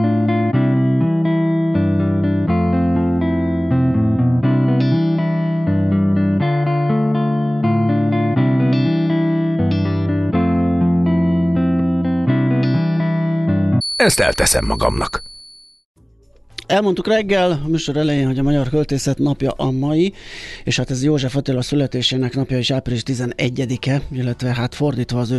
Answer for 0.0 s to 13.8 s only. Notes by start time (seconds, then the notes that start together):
Already playing: A2 A3 F4
0.04 D4
0.28 F4
0.53 C3 G3 D4 E4
0.77 muted clean electric guitar stroke
1.01 E3
1.25 E4
1.74 G2 D4
2.00 G3
2.24 D4
2.47 F2 A3 F4, muted clean electric guitar stroke
2.73 C4
2.96 F3
3.21 E4
3.71 C3 C4
3.94 A2
4.19 B2
4.43 C3 G3 D4 E4
4.68 B3
4.80 D4
4.92 E3
5.18 E4
5.67 G2 D4
5.92 G3
6.16 D4
6.40 D3 D4 F4
6.67 F4
6.89 A3
7.15 F4
7.63 A2 F4
7.89 D4
8.12 F4
8.36 C3 G3 D4 E4
8.60 B3
8.73 D4
8.85 E3
9.10 E4
9.59 G2 B3
9.71 D4
9.85 G3
10.09 D4
10.33 F2 A3 C4 F4
10.81 F3
11.06 E4
11.55 C4, muted clean electric guitar stroke
11.79 muted clean electric guitar stroke
12.05 C4
12.27 C3 G3 D4 E4
12.51 B3
12.63 D4
12.74 E3
13.00 E4
13.47 G2 D4
13.72 B2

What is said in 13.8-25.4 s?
ezt elteszem magamnak. Elmondtuk reggel a műsor elején, hogy a Magyar Költészet napja a mai, és hát ez József Attila születésének napja is április 11-e, illetve hát fordítva az ő